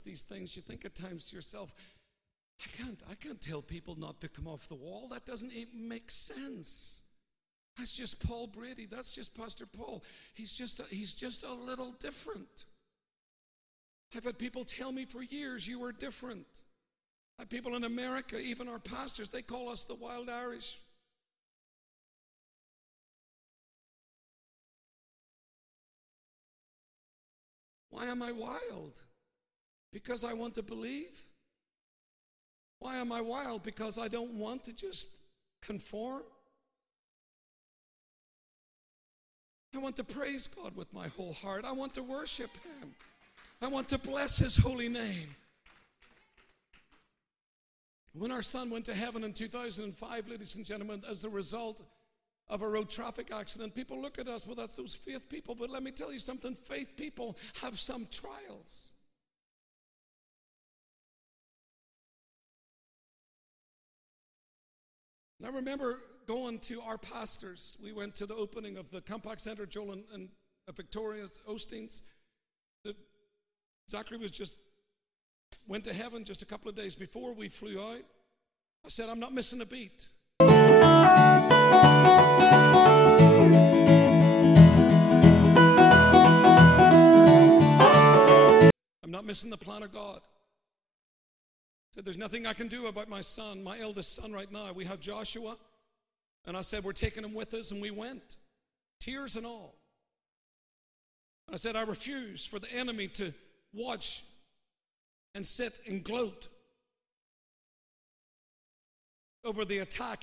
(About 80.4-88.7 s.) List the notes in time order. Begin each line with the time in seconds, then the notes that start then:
80.48 D3 A3 D4 F#4 A4
80.68 A3 D4 F#4 A4
80.82 D3 A3 D4 E4 F#4
81.03 A3 D4 F#4
81.16 D3 A3 D4 F#4
81.36 A3 D4 F#4
81.49 D3 A3 D4 F#4 B4
81.70 A3 D4 F#4
81.82 D3 A3 D4 F#4 B4
82.03 A3 D4 F#4
82.16 D3 A3 D4 F#4 B4
82.37 A3 D4 F#4
82.51 D3 A3 D4 F#4 B4
82.72 A3 D4 F#4
82.85 D3 A3 D4 F#4 A4
83.05 A3 D4 F#4
83.18 A2 E3 A3 C#4 E4
83.38 A3 C#4 E4
83.52 E3 A3 C#4 E4
83.72 A3 C#4 E4
83.86 A2 E3 A3 C#4 E4
84.06 A3 C#4 E4
84.20 E3 A3 C#4 E4
84.42 A3 C#4 E4
84.55 E2 B2 E3 G#3 B3 E4
84.76 E3 G#3 B3 E4
84.89 E3 G#3 B3 E4
85.10 E3 G#3 B3 E4
85.22 E2 B2 E3 G#3 B3 E4
85.43 E3 G#3 B3 E4
85.56 E3 G#3 B3 E4 B4
85.77 E3 G#3 B3 E4 F#4
85.90 E2 B2 E3 G#3 B3 E4 B4
86.12 E3 G#3 B3 E4 F#4
86.24 E3 G#3 B3 E4 B4
86.44 E3 G#3 B3 E4 F#4
86.57 E2 B2 E3 G#3 B3 E4 B4
86.78 E3 G#3 B3 E4 F#4
86.91 E3 G#3 B3 E4
87.13 E3 G#3 B3 E4
87.26 D3 A3 D4 F#4
87.47 A3 D4 F#4
87.59 D3 A3 D4 F#4
87.80 A3 D4 F#4 A4 D5
87.92 D3 A3 D4 F#4 A4 D5
88.13 A3 D4 F#4 A4 C#5
88.26 D3 A3 D4 F#4 A4 C#5
88.47 A3 D4 F#4 A4
88.60 A2 E3 A3 C#4 E4